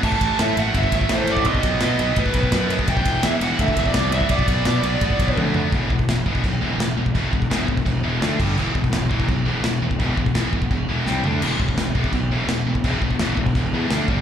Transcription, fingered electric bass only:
X:1
M:4/4
L:1/8
Q:1/4=169
K:Em
V:1 name="Fingered electric bass" clef=bass
A,,, A,,, A,, A,,, G,,, A,,, A,,,2 | B,,, B,,, B,, B,,, A,,, B,,, F,,2 | E,,, E,,, E,, E,,, D,, E,,, C,,2 | B,,, B,,, B,, B,,, A,,, B,,, D,,2 |
E,,, E,,, E,,, E,,, B,,, E,,, E,,, E,,, | E,,, E,,, E,,, E,,, E,,, E,,, D,, G,,, | E,,, E,,, E,,, E,,, B,,, E,,, E,,, E,,, | E,,, E,,, E,,, E,,, E,,, E,,, C,, D,, |
E,,, E,,, E,,, E,,, B,,, E,,, E,,, E,,, | E,,, E,,, E,,, E,,, E,,, E,, D,, G,,, |]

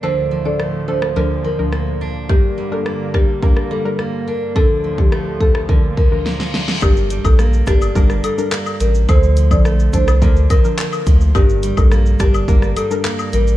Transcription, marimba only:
X:1
M:4/4
L:1/16
Q:1/4=106
K:Gdor
V:1 name="Marimba"
c2 z d z2 c z3 B z4 z | G2 z A z2 G z3 A z3 B z | A2 z G z2 A z3 B z4 z | G2 z A z2 G z3 A z3 B z |
c2 z d z2 c z3 B z4 z | G2 z A z2 G z3 A z3 B z |]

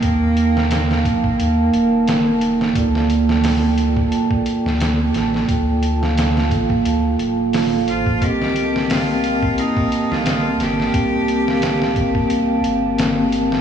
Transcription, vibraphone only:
X:1
M:4/4
L:1/16
Q:"Swing 16ths" 1/4=88
K:Cdor
V:1 name="Vibraphone"
[EBfg]3 [EBfg]12- [EBfg] | [FAd]3 [FAg]12- [FAg] | [FAg]3 [FAf]6- [FAf] [FAf]4 [FAc]2 | [CGBe]3 [CGBg]12- [CGBg] |
[CGBg]3 [CGBf]12- [CGBf] |]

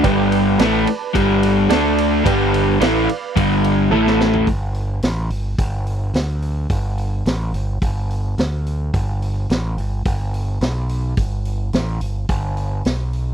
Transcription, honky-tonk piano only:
X:1
M:4/4
L:1/8
Q:1/4=108
K:Gmix
V:1 name="Honky-tonk piano"
[Bdg]2 [Bda]3 z [Ada]2 | [Bdg]2 [Bdf]3 z [Aea]2 | z8 | z8 |
z8 | z8 |]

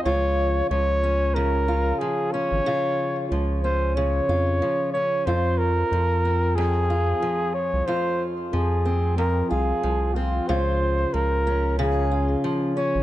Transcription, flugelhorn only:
X:1
M:4/4
L:1/8
Q:"Swing 16ths" 1/4=92
K:Dblyd
V:1 name="Flugelhorn"
d2 d2 B2 A d- | d2 z c d3 d | c B3 A3 d | c z A2 B A2 F |
c2 B2 A2 z d |]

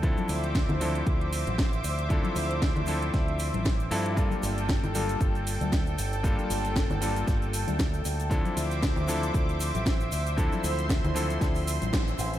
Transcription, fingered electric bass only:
X:1
M:4/4
L:1/16
Q:"Swing 16ths" 1/4=116
K:Dm
V:1 name="Fingered electric bass" clef=bass
D,, z D,,3 D,,3 D,,3 A,,,3 D,,2- | D,, z D,,3 D,,3 D,,3 A,,,3 G,,2- | G,, z G,,,3 G,,,3 G,,,3 D,,3 G,,,2- | G,,, z G,,,3 G,,,3 G,,,3 D,,3 D,,2- |
D,, z D,,3 D,,3 D,,3 A,,,3 D,,2- | D,, z D,,3 D,,3 D,,3 A,,,3 A,,,2 |]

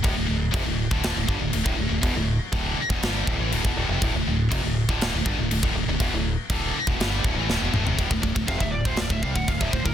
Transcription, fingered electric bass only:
X:1
M:4/4
L:1/16
Q:1/4=121
K:Dm
V:1 name="Fingered electric bass" clef=bass
D,,, D,,, D,,,2 F,,, D,,,2 D,,,2 D,,, G,,, D,,, D,,, D,,, D,,, D,,, | E,,, D,,,2 z D,,,2 z E,,, G,,,2 D,,, A,,, D,,, E,,, D,,, F,,, | D,,, D,,, D,,,2 F,,, D,,,2 D,,,2 D,,, G,,, D,,, D,,, D,,, D,,, D,,, | E,,, D,,,2 z D,,,2 z E,,, G,,,2 D,,, A,,, D,,, E,,, D,,, F,,, |
D,,, D,,, D,,, D,,, F,,, D,,,2 D,,, D,,, D,,, C,, D,,, D,,, D,,, D,,, D,,, |]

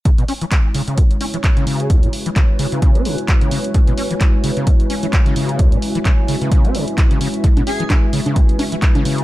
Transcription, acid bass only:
X:1
M:4/4
L:1/16
Q:"Swing 16ths" 1/4=130
K:C#m
V:1 name="Acid bass" clef=bass
C, B,, C E, z2 C, C, C,, z C E, z C, C,2 | C,, C, z E, C, z C, C, C, C C, z2 C, C, z | C, B,, C E, z2 C, C, C,, z C E, z C, C,2 | C,, C, z E, C, z C, C, C, C C, z2 C, C, z |
C, B,, C E, z2 C, C, C,, z C E, z C, C,2 |]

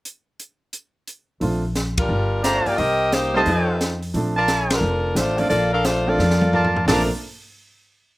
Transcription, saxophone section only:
X:1
M:4/4
L:1/8
Q:"Swing" 1/4=176
K:Bb
V:1 name="Saxophone section"
z8 | z3 [G,DFB]3 [A,DFc] [B,FGd] | [CGBe]2 [B,EGc] [B,EGc] [F,CEA]3 z | z3 [F,DAB]3 [A,DFc] [B,FAd] |
[B,FAd] [DABf] [A,DFc] [B,FAd]4 z | [F,A,DB] z6 z |]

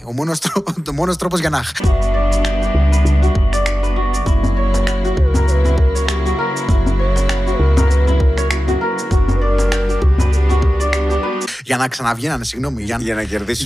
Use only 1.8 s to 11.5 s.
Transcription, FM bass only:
X:1
M:4/4
L:1/8
Q:"Swing 16ths" 1/4=99
K:none
V:1 name="FM bass" clef=bass
^F,,,3 ^C,, C,, F,,,3 | ^F,,,3 ^C,,4 z | ^F,,,3 ^C,,4 z | ^F,,,3 ^C,,4 z |]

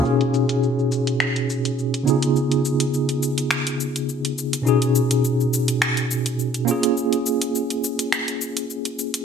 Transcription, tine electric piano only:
X:1
M:4/4
L:1/8
Q:"Swing 16ths" 1/4=104
K:Blyd
V:1 name="Tine electric piano"
[B,,CDFG]6- [B,,CDFG] [C,B,DEG]- | [C,B,DEG]8 | [B,,CDFG]6- [B,,CDFG] [A,CEG]- | [A,CEG]8 |]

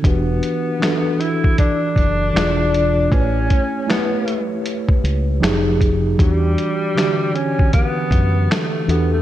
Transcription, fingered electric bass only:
X:1
M:4/4
L:1/8
Q:"Swing 16ths" 1/4=78
K:Edor
V:1 name="Fingered electric bass" clef=bass
E,,, z4 F,,, E,,,2 | A,,, z4 C,, =F,,,2 | E,, z4 F,, z E,, |]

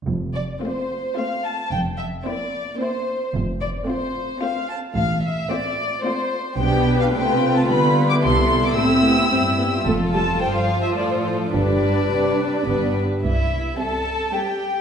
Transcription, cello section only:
X:1
M:3/4
L:1/8
Q:1/4=110
K:F
V:1 name="Cello section" clef=bass
F,,2 z4 | F,,2 z4 | F,,2 z4 | A,,2 z4 |
[K:C] B,,2 C,2 D,2 | C,2 A,,2 G,,2 | F,,2 G,,2 A,,2 | G,,2 C,2 G,,2 |
C,,2 z4 |]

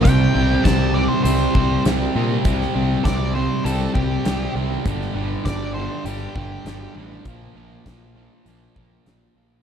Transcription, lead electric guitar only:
X:1
M:4/4
L:1/16
Q:1/4=100
K:Cmix
V:1 name="Lead electric guitar"
g4 a2 d c c4 z4 | z4 d2 c2 A2 G4 z2 | z4 d2 c2 G2 G4 z2 | z16 |]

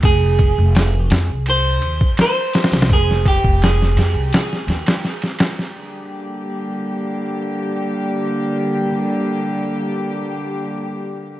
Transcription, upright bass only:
X:1
M:4/4
L:1/16
Q:1/4=84
K:Gphr
V:1 name="Upright bass" clef=bass
F,,,3 F,,,3 F,, C,,3 E,, z4 C,, | F,,,3 F,,,3 F,, C,, z2 E,, z4 z | z16 | z16 |]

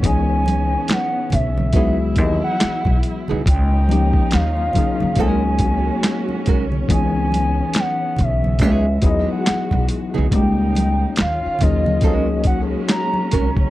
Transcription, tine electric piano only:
X:1
M:4/4
L:1/8
Q:"Swing 16ths" 1/4=70
K:C#dor
V:1 name="Tine electric piano"
[E,B,CDG] z3 [F,B,EFG] z3 | z [^E,A,CD=G] z [F,A,CD^G] [F,A,CDG] z3 | [E,B,CDG] z4 [F,B,DEG] z2 | [=G,A,CD=G] z2 [F,A,CD^G] [F,A,CDG] z3 |]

